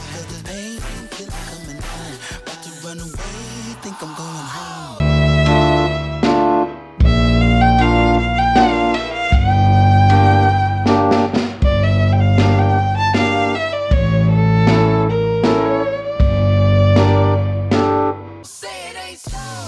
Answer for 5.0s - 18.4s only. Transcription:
Already playing: double bass D2, violin E5
5.46 accordion A3 D4 F4, ride
6.23 accordion A3 D4 F4, snare, ride
7.00 double bass A#1, kick, ride
7.06 violin E5
7.41 violin F5
7.61 violin G5
7.79 accordion A#3 D4 F4, violin F5, ride
8.19 violin F5
8.38 violin G5
8.56 accordion A#3 D4 F4, violin F5, snare, ride
8.94 violin E5, ride
9.14 violin F5
9.32 double bass G1, violin G5, kick, ride
10.10 accordion A#3 D4 G4, ride
10.86 accordion A#3 D4 G4, snare
11.11 snare
11.36 snare
11.62 double bass G1, violin D5, kick, ride
11.83 violin E5
12.12 violin G5
12.20 violin F5
12.38 accordion A#3 D4 G4, snare, ride
12.58 violin G5
12.97 violin A5
13.14 accordion A#3 D4 G4, violin F5, snare, ride
13.55 violin E5
13.72 violin D5
13.91 double bass A1, violin C#5, kick, ride
14.30 violin A4
14.67 accordion C#4 E4 A4, snare, ride
15.09 violin A#4
15.43 accordion C#4 E4 A4, snare, ride
15.65 violin C#5
16.05 violin D5
16.20 double bass G1, kick, ride
16.96 accordion D4 G4 A#4, snare, ride
17.71 accordion D4 G4 A4, snare, ride

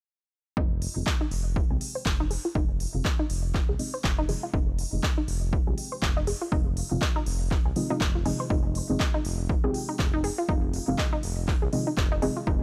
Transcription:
0.57 analog synth bass F1, synth stab C4 D#4 F4 G#4 D#5, synth arpeggio sound D#4, kick
0.82 open hi-hat
0.96 analog synth bass F1, synth stab C4 D#4 F4 G#4 D#5
1.07 synth arpeggio sound D#5, kick, clap
1.21 synth arpeggio sound D#4
1.31 analog synth bass F1, open hi-hat
1.56 kick
1.70 analog synth bass C2, synth stab C4 D#4 F4 G#4 G5, synth arpeggio sound G#4
1.81 open hi-hat
1.95 synth arpeggio sound C5
2.06 analog synth bass F1, kick, clap
2.20 synth arpeggio sound D#4
2.31 synth arpeggio sound G#4, open hi-hat
2.45 synth arpeggio sound F4
2.55 analog synth bass F1, synth stab C4 D#4 F4, synth arpeggio sound D#4, kick
2.80 open hi-hat
2.95 analog synth bass F1, synth stab C4 D#4 F4 G#4 F5
3.05 synth arpeggio sound D#5, kick, clap
3.19 synth arpeggio sound D#4
3.30 analog synth bass F1, open hi-hat
3.54 kick, clap
3.69 analog synth bass C2, synth arpeggio sound G#4
3.79 synth stab C4 D#4 F4 G#4 D#5, open hi-hat
3.94 synth arpeggio sound C5
4.04 analog synth bass F1, kick, clap
4.18 synth arpeggio sound D#4
4.29 synth stab C4 D#4 F4 G#4 D#5, synth arpeggio sound G#4, open hi-hat
4.43 synth arpeggio sound F4
4.54 analog synth bass F1, synth stab C4 D#4 F4 G#4 D#5, synth arpeggio sound D#4, kick
4.78 open hi-hat
4.93 analog synth bass F1, synth stab C4 D#4 F4 G#4 D#5
5.03 synth arpeggio sound D#5, kick, clap
5.18 synth arpeggio sound D#4
5.28 analog synth bass F1, open hi-hat
5.53 kick
5.67 analog synth bass C2, synth stab C4 D#4 F4 G#4 G5, synth arpeggio sound G#4
5.78 open hi-hat
5.92 synth arpeggio sound C5
6.02 analog synth bass F1, kick, clap
6.17 synth arpeggio sound D#4
6.27 synth arpeggio sound G#4, open hi-hat
6.42 synth arpeggio sound F4
6.52 analog synth bass F1, synth stab C4 D#4 F4 G#4 F5, synth arpeggio sound D#4, kick
6.77 open hi-hat
6.91 analog synth bass F1, synth stab C4 D#4 F4 G#4 F5
7.02 synth arpeggio sound D#5, kick, clap
7.16 synth arpeggio sound D#4
7.26 analog synth bass F1, open hi-hat
7.51 kick, clap
7.65 analog synth bass C2, synth arpeggio sound G#4
7.76 synth stab C4 D#4 F4 G#4 D#5, open hi-hat
7.90 synth stab C4 D#4 F4 G#4 F5, synth arpeggio sound D#4
8.01 analog synth bass F1, synth arpeggio sound D#4, kick, clap
8.15 synth arpeggio sound F4
8.26 synth stab C4 D#4 F4 G#4 D#5, synth arpeggio sound G#4, open hi-hat
8.40 synth arpeggio sound C5
8.50 analog synth bass F1, synth stab C4 D#4 F4 G#4 D#5, synth arpeggio sound D#4, kick
8.75 open hi-hat
8.89 analog synth bass F1, synth stab C4 D#4 F4 G#4 D#5
9.00 synth arpeggio sound D#5, kick, clap
9.14 synth arpeggio sound D#4
9.25 analog synth bass F1, open hi-hat
9.49 kick
9.64 analog synth bass C2, synth stab C4 D#4 F4 G#4 G5, synth arpeggio sound G#4
9.74 open hi-hat
9.89 synth arpeggio sound D#4
9.99 analog synth bass F1, kick, clap
10.14 synth arpeggio sound D#4
10.24 synth arpeggio sound G#4, open hi-hat
10.38 synth arpeggio sound F4
10.49 analog synth bass F1, synth stab C4 D#4 F4 G#4 F5, synth arpeggio sound D#4, kick
10.73 open hi-hat
10.88 analog synth bass F1, synth stab C4 D#4 F4 G#4 F5
10.98 synth arpeggio sound D#5, kick, clap
11.13 synth arpeggio sound D#4
11.23 analog synth bass F1, open hi-hat
11.48 kick, clap
11.62 analog synth bass C2, synth arpeggio sound G#4
11.73 synth stab C4 D#4 F4 G#4 D#5, open hi-hat
11.87 synth arpeggio sound D#4
11.97 analog synth bass F1, kick, clap
12.12 synth arpeggio sound D#4
12.22 synth stab C4 D#4 F4 G#4 D#5, synth arpeggio sound G#4, open hi-hat
12.37 synth arpeggio sound F4
12.47 analog synth bass F1, synth stab C4 D#4 F4 G#4 D#5, synth arpeggio sound D#4, kick

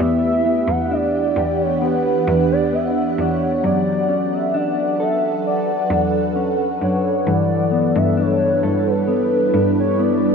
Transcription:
Already playing: clean electric guitar G4, ambient pad G4
0.00 cello E2, ambient pad E3 B3 D4 F#5, clean electric guitar B3, soft synth lead E5
0.45 clean electric guitar B3
0.68 cello E2, soft synth lead F#5
0.91 clean electric guitar D4, soft synth lead D5
1.36 cello E2, clean electric guitar G4
1.61 soft synth lead C#5
1.82 clean electric guitar B3, soft synth lead B4
2.27 cello E2, clean electric guitar D4
2.52 soft synth lead D5
2.73 clean electric guitar B3, soft synth lead E5
3.18 cello E2, clean electric guitar D4, soft synth lead C#5
3.63 cello F#2, clean electric guitar F#3, ambient pad F#3 A4 B4, soft synth lead D5
4.09 clean electric guitar C#4
4.34 soft synth lead E5
4.54 clean electric guitar D4, soft synth lead D5
5.00 clean electric guitar A4, soft synth lead E5
5.47 soft synth lead D5
5.90 cello E2, clean electric guitar D4
6.36 clean electric guitar C#4
6.81 cello F#2, clean electric guitar D4, soft synth lead C#5
7.26 cello G2, clean electric guitar E3, ambient pad G3 D4 E4 A4 B4, soft synth lead D5
7.72 clean electric guitar B3
7.95 cello G2, soft synth lead E5
8.17 clean electric guitar D4, soft synth lead C#5
8.63 cello G2, clean electric guitar A4
8.88 soft synth lead B4
9.08 clean electric guitar B3, ambient pad G4, soft synth lead B4
9.53 cello G2, clean electric guitar D4
9.79 soft synth lead C#5
9.99 clean electric guitar B3, soft synth lead D5

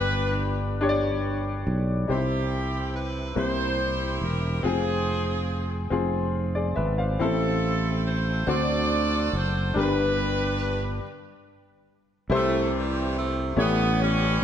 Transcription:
Already playing: fretless electric bass G1, grand piano G2 D4 G4 B4, saxophone section D4 G4 B4
0.81 grand piano D4 G4 C#5
0.89 grand piano D5
1.67 fretless electric bass B1
2.07 fretless electric bass C2, grand piano C3 D#4 G4 C5, saxophone section C4 E4 G4
2.14 grand piano E4
2.95 saxophone section B4
3.35 fretless electric bass C2, grand piano C3 A#3 C4 E4 G4 C5, saxophone section E4 G4 C5
4.21 fretless electric bass E1, saxophone section A#4
4.63 fretless electric bass F1, grand piano C4 F4 G#4, saxophone section C4 F4 G#4
5.90 fretless electric bass F1, grand piano C4 F4 G#4
6.55 grand piano G#4 D5
6.76 fretless electric bass G#1, grand piano B4 E5
6.98 grand piano C5 F5
7.19 fretless electric bass A1, grand piano A2 C4 E4 A4, saxophone section C4 E4 A4
8.07 saxophone section C5
8.47 fretless electric bass D2, grand piano D3 A3 C4 D4 F#4 C5, saxophone section F#4 A4 D5
9.33 fretless electric bass F#1, saxophone section C5
9.74 fretless electric bass G1, grand piano G2 D4 G4 A#4, saxophone section D4 G4
9.79 saxophone section B4, grand piano B4
12.30 fretless electric bass C2, grand piano C3 E4 G4 C5, saxophone section C3 E3
12.34 saxophone section A3
12.77 saxophone section G3
13.18 saxophone section A3
13.56 fretless electric bass A1, grand piano A2 A3 C#4 E4 G4 C#5, saxophone section E3 G3 B3
14.02 saxophone section E3 G3 C#4

